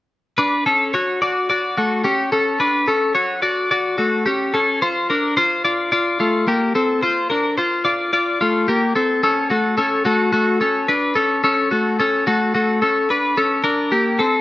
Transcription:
0.38 0.66 D4 medium
0.38 0.66 B4 medium
0.66 0.94 C#4 soft
0.66 0.93 A4 medium
0.94 1.22 F#4 medium
0.94 1.21 C#5 medium
1.22 1.50 F#4 medium
1.22 1.48 D5 medium
1.50 1.76 F#4 medium
1.50 1.77 D5 medium
1.77 2.05 A3 soft
1.77 2.04 F#4 medium
2.04 2.32 C#4 medium
2.04 2.32 G4 medium
2.32 2.60 C#4 soft
2.32 2.60 A4 medium
2.60 2.88 D4 medium
2.60 2.88 B4 medium
2.88 3.16 C#4 soft
2.88 3.15 A4 medium
3.15 3.42 F#4 medium
3.15 3.42 C#5 medium
3.42 3.71 F#4 medium
3.42 3.70 D5 medium
3.71 3.97 F#4 medium
3.71 3.99 D5 medium
3.98 4.26 A3 soft
3.98 4.25 F#4 medium
4.26 4.53 C#4 soft
4.26 4.54 G4 medium
4.54 4.82 C#4 medium
4.54 4.81 A4 medium
4.82 5.10 F4 medium
4.82 5.09 C5 medium
5.10 5.37 D4 soft
5.10 5.37 A#4 medium
5.37 5.64 F4 medium
5.37 5.64 C5 medium
5.65 5.92 F4 medium
5.65 5.91 D5 medium
5.92 6.19 F4 medium
5.92 6.20 D5 medium
6.20 6.47 A3 soft
6.20 6.47 F4 medium
6.48 6.75 A#3 medium
6.48 6.75 G4 medium
6.75 7.03 C4 medium
6.75 7.03 A4 medium
7.03 7.30 F4 medium
7.03 7.30 C5 medium
7.30 7.58 D4 soft
7.30 7.57 A#4 medium
7.58 7.84 F4 medium
7.58 7.84 C5 medium
7.85 8.12 F4 medium
7.85 8.12 D5 medium
8.13 8.40 F4 medium
8.13 8.40 D5 medium
8.41 8.69 A3 soft
8.41 8.68 F4 medium
8.68 8.96 A#3 medium
8.68 8.95 G4 medium
8.96 9.23 C4 medium
8.96 9.22 A4 medium
9.23 9.51 C#4 medium
9.23 9.50 A4 medium
9.50 9.78 A3 soft
9.50 9.77 F#4 medium
9.78 10.06 C#4 medium
9.78 10.05 A4 medium
10.05 10.32 A3 medium
10.05 10.31 F#4 medium
10.33 10.61 A3 medium
10.33 10.60 F#4 medium
10.61 10.89 C#4 medium
10.61 10.88 A4 medium
10.88 11.16 D4 medium
10.88 11.16 B4 medium
11.15 11.43 C#4 soft
11.15 11.43 A4 medium
11.44 11.71 C#4 medium
11.44 11.71 A4 medium
11.71 11.99 A3 soft
11.71 11.98 F#4 medium
12.00 12.27 C#4 medium
12.00 12.26 A4 medium
12.27 12.54 A3 medium
12.27 12.53 F#4 medium
12.55 12.82 A3 medium
12.55 12.81 F#4 medium
12.82 13.09 C#4 soft
12.82 13.09 A4 medium
13.10 13.37 D4 soft
13.10 13.37 B4 medium
13.37 13.64 C#4 medium
13.37 13.64 A4 medium
13.64 13.91 D4 medium
13.64 13.91 A#4 medium
13.92 14.19 A#3 soft
13.92 14.19 G4 medium
14.19 14.41 C4 medium
14.19 14.41 A4 medium

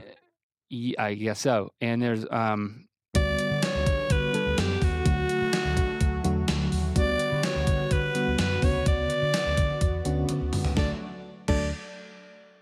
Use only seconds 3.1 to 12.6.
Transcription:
3.14 3.33 D2 loud
3.14 3.78 D3 medium
3.14 5.04 D3 medium
3.14 3.78 G3 medium
3.14 5.04 G3 medium
3.14 3.78 B3 medium
3.14 5.04 B3 medium
3.14 10.73 F#4 medium
3.14 3.78 F#4 medium
3.14 3.65 D5 loud
3.14 kick loud
3.14 closed hi-hat medium
3.39 closed hi-hat medium
3.51 3.60 D3 medium
3.62 4.13 C#5 loud
3.62 snare loud
3.62 closed hi-hat medium
3.75 3.84 D2 medium
3.86 4.04 D3 medium
3.86 kick medium
3.86 closed hi-hat medium
4.10 4.28 D3 loud
4.10 4.61 B4 loud
4.10 kick medium
4.10 closed hi-hat medium
4.33 4.81 D3 medium
4.33 4.81 G3 medium
4.33 4.81 B3 medium
4.33 4.82 A4 medium
4.33 closed hi-hat medium
4.46 4.55 D2 medium
4.58 4.76 F#2 medium
4.58 4.85 G4 medium
4.58 snare loud
4.58 closed hi-hat medium
4.82 4.99 D#2 medium
4.82 6.73 F#4 loud
4.82 kick medium
4.82 open hi-hat medium
5.05 5.23 D2 loud
5.05 5.68 D3 medium
5.05 5.69 F#3 medium
5.05 6.94 F#3 medium
5.05 5.69 A3 medium
5.05 6.94 A3 medium
5.05 5.69 F#4 medium
5.05 kick loud
5.05 closed hi-hat medium
5.29 closed hi-hat medium
5.41 5.50 D3 medium
5.53 snare loud
5.53 closed hi-hat medium
5.65 5.78 D2 medium
5.77 5.95 D3 medium
5.77 kick medium
5.77 closed hi-hat medium
6.01 6.19 D2 medium
6.01 kick medium
6.01 closed hi-hat medium
6.24 6.42 E2 medium
6.24 6.72 D3 medium
6.24 6.72 F#3 medium
6.24 6.72 A3 medium
6.24 6.72 F#4 medium
6.24 closed hi-hat medium
6.48 6.66 D2 medium
6.48 snare loud
6.48 closed hi-hat medium
6.72 6.90 D#2 medium
6.72 open hi-hat medium
6.95 7.14 D2 loud
6.95 7.59 D3 medium
6.95 7.59 G3 medium
6.95 8.61 G3 medium
6.95 10.73 B3 medium
6.95 7.59 B3 medium
6.95 7.59 F#4 medium
6.95 7.46 D5 loud
6.95 kick loud
6.95 closed hi-hat medium
7.19 closed hi-hat medium
7.32 7.41 D3 medium
7.43 7.94 C#5 loud
7.43 snare loud
7.43 closed hi-hat medium
7.55 7.64 D2 medium
7.67 7.85 D3 medium
7.67 kick medium
7.67 closed hi-hat medium
7.91 8.09 D3 loud
7.91 8.39 B4 loud
7.91 kick medium
7.91 closed hi-hat medium
8.14 8.61 D3 medium
8.14 8.62 G3 medium
8.14 8.61 B3 medium
8.14 8.62 F#4 medium
8.14 closed hi-hat medium
8.27 8.36 D2 medium
8.38 8.57 F#2 medium
8.38 8.65 B4 medium
8.38 snare loud
8.38 closed hi-hat medium
8.62 8.80 D2 loud
8.62 9.39 C#3 medium
8.62 9.39 D3 medium
8.62 9.39 B3 medium
8.62 9.39 F#4 medium
8.62 8.87 C#5 loud
8.62 kick medium
8.62 open hi-hat medium
8.86 9.04 D2 loud
8.86 10.26 D5 loud
8.86 kick loud
8.86 closed hi-hat medium
9.10 closed hi-hat medium
9.22 9.31 D3 medium
9.34 snare loud
9.34 closed hi-hat medium
9.34 tambourine medium
9.46 9.55 D2 medium
9.57 9.76 D3 loud
9.57 kick loud
9.57 closed hi-hat medium
9.81 9.99 E2 medium
9.81 kick medium
9.81 closed hi-hat medium
10.05 10.23 D2 loud
10.05 10.52 D3 medium
10.05 10.53 B3 medium
10.05 10.53 C#4 medium
10.05 10.53 F#4 loud
10.05 closed hi-hat medium
10.29 closed hi-hat medium
10.29 high tom medium
10.41 10.50 D2 medium
10.52 10.71 D3 medium
10.52 mid tom medium
10.52 open hi-hat medium
10.65 floor tom medium
10.76 10.90 D2 medium
10.76 10.99 D3 medium
10.76 10.99 F#3 medium
10.76 10.90 F#3 medium
10.76 10.99 A3 medium
10.76 10.90 A3 medium
10.76 10.90 D4 medium
10.76 10.99 F#4 medium
10.76 10.90 A4 medium
10.76 10.91 D5 medium
10.76 kick loud
10.76 snare medium
11.48 11.70 D2 loud
11.48 11.70 F#3 medium
11.48 11.70 A3 medium
11.48 11.70 D4 medium
11.48 11.70 A4 medium
11.48 11.70 D5 medium
11.48 kick loud
11.48 crash medium

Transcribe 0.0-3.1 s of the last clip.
uh, ye- I guess so. And there's um,